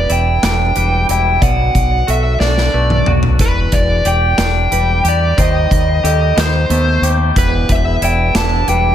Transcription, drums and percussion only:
0.10 closed hi-hat
0.43 snare, closed hi-hat
0.76 closed hi-hat
1.09 closed hi-hat
1.42 kick, closed hi-hat
1.75 kick, closed hi-hat
2.08 closed hi-hat
2.40 snare
2.57 snare
2.90 mid tom
3.06 mid tom
3.23 floor tom
3.39 kick, closed hi-hat
3.72 kick, closed hi-hat
4.05 closed hi-hat
4.38 snare, closed hi-hat
4.72 closed hi-hat
5.05 closed hi-hat
5.38 kick, closed hi-hat
5.71 kick, closed hi-hat
6.05 closed hi-hat
6.38 snare, closed hi-hat
6.70 closed hi-hat
7.03 closed hi-hat
7.36 kick, closed hi-hat
7.69 kick, closed hi-hat
8.02 closed hi-hat
8.35 snare, closed hi-hat
8.68 closed hi-hat

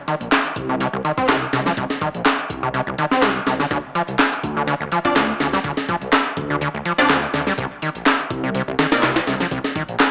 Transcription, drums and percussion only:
0.08 closed hi-hat
0.21 closed hi-hat
0.32 snare, clap, closed hi-hat
0.45 closed hi-hat
0.56 kick, closed hi-hat
0.80 closed hi-hat
1.05 closed hi-hat
1.18 kick
1.29 snare, clap, closed hi-hat
1.53 snare, closed hi-hat
1.66 snare
1.77 kick, closed hi-hat
1.90 snare
2.01 kick, closed hi-hat
2.15 closed hi-hat
2.26 snare, clap, closed hi-hat
2.39 closed hi-hat
2.50 kick, closed hi-hat
2.74 closed hi-hat
2.98 closed hi-hat
3.11 snare
3.22 snare, clap, closed hi-hat
3.47 snare, closed hi-hat
3.60 snare
3.71 kick, closed hi-hat
3.95 closed hi-hat
4.08 closed hi-hat
4.19 snare, clap, closed hi-hat
4.32 closed hi-hat
4.43 kick, closed hi-hat
4.68 closed hi-hat
4.92 closed hi-hat
5.05 kick
5.16 snare, clap, closed hi-hat
5.40 snare, closed hi-hat
5.53 snare
5.64 kick, closed hi-hat
5.77 snare
5.89 kick, closed hi-hat
6.02 closed hi-hat
6.13 snare, clap, closed hi-hat
6.26 closed hi-hat
6.37 kick, closed hi-hat
6.61 closed hi-hat
6.85 closed hi-hat
6.98 snare
7.10 snare, clap, closed hi-hat
7.34 snare, closed hi-hat
7.47 snare
7.58 kick, closed hi-hat
7.82 closed hi-hat
7.95 closed hi-hat
8.06 snare, clap, closed hi-hat
8.19 closed hi-hat
8.30 kick, closed hi-hat
8.55 closed hi-hat
8.79 snare, closed hi-hat
8.92 snare, closed hi-hat
9.03 snare, clap, closed hi-hat
9.16 snare, closed hi-hat
9.27 snare, closed hi-hat
9.40 snare
9.51 kick, closed hi-hat
9.64 snare
9.76 kick, closed hi-hat
9.89 closed hi-hat
10.00 snare, clap, closed hi-hat

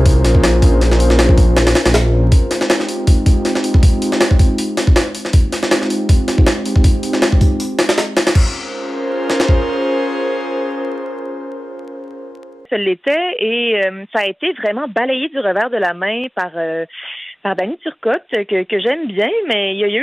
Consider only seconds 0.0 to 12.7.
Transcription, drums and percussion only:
0.06 kick, open hi-hat
0.24 snare, open hi-hat
0.35 kick
0.43 snare, open hi-hat
0.62 kick, open hi-hat
0.81 snare, open hi-hat
0.91 snare
1.00 open hi-hat
1.10 snare
1.19 snare, open hi-hat
1.29 kick
1.38 kick, open hi-hat
1.57 snare, open hi-hat
1.67 snare, open hi-hat
1.75 snare, open hi-hat
1.86 snare, open hi-hat
1.94 snare, open hi-hat
2.32 kick, open hi-hat
2.51 snare, open hi-hat
2.61 snare
2.70 snare, open hi-hat
2.80 snare
2.88 open hi-hat
3.07 kick, open hi-hat
3.26 kick, open hi-hat
3.45 snare, open hi-hat
3.55 snare
3.64 open hi-hat
3.74 kick
3.83 kick, open hi-hat
4.02 open hi-hat
4.12 snare
4.21 snare, open hi-hat
4.31 kick
4.39 kick, open hi-hat
4.58 open hi-hat
4.77 snare, open hi-hat
4.87 kick
4.96 snare, open hi-hat
5.15 open hi-hat
5.25 snare
5.33 kick, open hi-hat
5.52 snare, open hi-hat
5.63 snare
5.71 snare, open hi-hat
5.82 snare
5.90 open hi-hat
6.09 kick, open hi-hat
6.28 snare, open hi-hat
6.38 kick
6.46 snare, open hi-hat
6.66 open hi-hat
6.76 kick
6.84 kick, open hi-hat
7.03 open hi-hat
7.13 snare
7.22 snare, open hi-hat
7.32 kick
7.41 kick, open hi-hat
7.60 open hi-hat
7.79 snare, open hi-hat
7.89 snare, open hi-hat
7.98 snare, open hi-hat
8.17 snare, open hi-hat
8.27 snare, open hi-hat
8.35 kick, crash
9.30 snare
9.40 snare
9.48 kick

